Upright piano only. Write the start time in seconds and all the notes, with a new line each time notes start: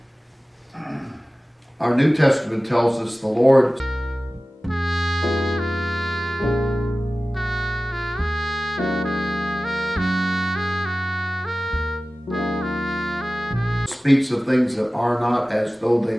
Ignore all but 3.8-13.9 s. Already playing: G3 C4 D4 E4 A#4
5.22 G#3 B3 D#4 F4 G#4
6.40 G#3 A#3 D4 F5
6.46 G#4
8.77 F#3 A#3 C#4 D#4 F5
12.27 F#3 A#3
12.32 C#4 D#4
12.38 F5